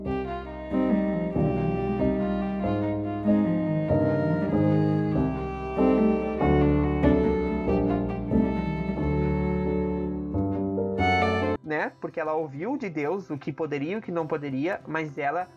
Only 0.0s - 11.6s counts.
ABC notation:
X:1
M:6/8
L:1/16
Q:3/8=94
K:Cm
V:1 name="Violin"
G2 F2 E8 | G6 E2 F2 G2 | F2 E2 F2 E6 | B6 A6 |
[K:Gm] G12 | ^F2 D2 F2 A6 | G2 F2 G2 A6 | A8- A z3 |
z6 ^f2 d2 c2 |]
V:2 name="Grand piano"
C,,6 [G,Ee]6 | [=B,,,G,Fd]6 [C,,G,Ee]6 | A,,6 [CEe]6 | [G,,B,Ee]6 [A,,A,Ec]6 |
[K:Gm] C,,6 [G,EA]6 | [D,,^F,DA]6 [C,,F,DA]6 | [B,,,G,DB]6 [C,,G,EA]6 | D,,6 [^F,DA]6 |
G,,2 G,2 [DB]2 ^F,,2 A,2 [DA]2 |]
V:3 name="Cello" clef=bass
z6 C2 G,2 F,2 | E, D, E, F, G, A, G,6 | z6 A,2 F,2 E,2 | _D, C, D, E, F, G, E,6 |
[K:Gm] z6 C2 A,2 G,2 | z6 D2 B,2 A,2 | z6 A, G, F, E, F, G, | ^F,8- F,2 z2 |
z6 A6 |]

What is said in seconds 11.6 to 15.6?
né? Porque ela ouviu de Deus o que poderia e o que não poderia, mas ela